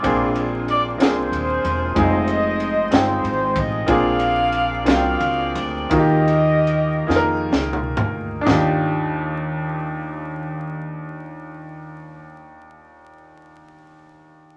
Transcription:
Already playing: horn section F4 G#4 D5
0.02 upright bass A#1, upright piano A#2 A#3 C4 D4 F4 G#4, kick, ride
0.35 ride
0.68 horn section D5, ride
0.98 upright bass C2, upright piano A#3 C4 D4 F4 G#4, horn section F4 G#4 C5, snare, ride
1.32 upright bass D#1, ride
1.64 upright bass E1, ride
1.95 upright bass F1, upright piano G#3 C4 D#4 F4 G#4, horn section G#4 C5 D#5, kick, ride
2.28 ride
2.60 ride
2.91 upright bass G1, upright piano G#3 C4 D#4 F4 G5, snare, ride
2.95 horn section D#4 G#4 C5
3.24 upright bass G#1, ride
3.56 upright bass A1, horn section D#5, kick, ride
3.86 upright bass A#1, upright piano A#2 A#3 C4 D4 F4 G#4, horn section G#4 D5 F5, kick, ride
4.20 ride
4.52 ride
4.84 upright bass C2, upright piano A#3 C4 D4 F4 F#4, horn section D5 F5, snare, ride
4.89 horn section G#4
4.94 upright piano G5
5.20 upright bass C#2, ride
5.55 upright bass D2, ride
5.90 upright bass D#2, upright piano D#3 A#3 D#4 F4 F#4, horn section G4 A#4 D#5, kick, ride
5.99 upright piano G4
6.28 ride
6.67 ride
7.07 upright bass F2, upright piano A#3 D#4 F4 G#4, snare
7.16 upright piano A#4
7.51 upright bass C#2, snare
7.73 mid tom
7.97 upright bass D2, floor tom
8.41 upright piano D4 D#4
8.47 upright bass D#2, upright piano D#2 F4, snare, floor tom
8.53 upright piano G4

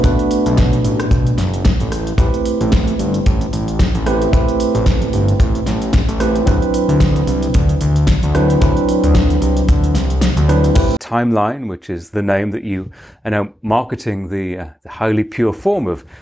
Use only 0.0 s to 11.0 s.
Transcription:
0.03 analog synth bass B1, tine electric piano A3 B3 D4 F#4 B4, kick, closed hi-hat
0.19 closed hi-hat
0.31 open hi-hat
0.46 analog synth bass B1, closed hi-hat
0.57 kick, snare, closed hi-hat
0.73 closed hi-hat
0.85 analog synth bass A1, open hi-hat
1.00 cross-stick, closed hi-hat
1.11 analog synth bass B1, kick, closed hi-hat
1.27 closed hi-hat
1.38 analog synth bass F#1, snare, open hi-hat
1.54 closed hi-hat
1.65 kick, snare, closed hi-hat
1.80 analog synth bass A1, closed hi-hat
1.92 cross-stick, open hi-hat
2.07 closed hi-hat
2.18 analog synth bass A1, tine electric piano A3 C4 E4 G4 B4, kick, closed hi-hat
2.34 closed hi-hat
2.46 open hi-hat
2.61 analog synth bass A1, closed hi-hat
2.72 kick, snare, closed hi-hat
2.88 closed hi-hat
2.99 analog synth bass G1, open hi-hat
3.14 closed hi-hat
3.26 analog synth bass A1, kick, closed hi-hat
3.41 closed hi-hat
3.53 analog synth bass A1, open hi-hat
3.68 closed hi-hat
3.79 kick, snare, closed hi-hat
3.95 analog synth bass A1, closed hi-hat
4.06 tine electric piano A3 C4 E4 G4 B4, cross-stick, open hi-hat
4.22 closed hi-hat
4.32 analog synth bass A1, tine electric piano A3 C4 E4 G4 B4, kick, closed hi-hat
4.48 closed hi-hat
4.60 open hi-hat
4.75 analog synth bass A1, closed hi-hat
4.86 kick, snare, closed hi-hat
5.02 closed hi-hat
5.13 analog synth bass G1, open hi-hat
5.28 closed hi-hat
5.40 analog synth bass A1, kick, closed hi-hat
5.55 closed hi-hat
5.66 analog synth bass A1, snare, open hi-hat
5.82 closed hi-hat
5.93 kick, snare, closed hi-hat
6.09 analog synth bass A1, closed hi-hat
6.20 tine electric piano A3 C4 E4 G4 B4, cross-stick, open hi-hat
6.36 closed hi-hat
6.46 analog synth bass D2, tine electric piano F#3 C4 D4 E4 B4, kick, closed hi-hat
6.62 closed hi-hat
6.74 open hi-hat
6.89 analog synth bass D2, closed hi-hat
7.00 kick, snare, closed hi-hat
7.16 closed hi-hat
7.27 analog synth bass C2, open hi-hat
7.43 closed hi-hat
7.54 analog synth bass D2, kick, closed hi-hat
7.69 closed hi-hat
7.81 analog synth bass D2, open hi-hat
7.96 closed hi-hat
8.07 kick, snare, closed hi-hat
8.23 analog synth bass D2, closed hi-hat
8.34 tine electric piano F#3 C4 D4 E4 B4, cross-stick, open hi-hat
8.50 closed hi-hat
8.61 analog synth bass D2, tine electric piano F#3 C4 D4 E4 B4, kick, closed hi-hat
8.77 closed hi-hat
8.89 open hi-hat
9.04 analog synth bass D2, closed hi-hat
9.15 kick, snare, closed hi-hat
9.30 closed hi-hat
9.42 analog synth bass C2, open hi-hat
9.57 closed hi-hat
9.69 analog synth bass D2, kick, closed hi-hat
9.84 closed hi-hat
9.95 analog synth bass C2, snare, open hi-hat
10.10 closed hi-hat
10.21 snare, closed hi-hat
10.37 analog synth bass D2, closed hi-hat
10.49 tine electric piano F#3 C4 D4 E4 B4, cross-stick, open hi-hat
10.64 closed hi-hat
10.74 analog synth bass A1, tine electric piano A3 C4 E4 G4 B4, kick, closed hi-hat, crash
10.91 closed hi-hat

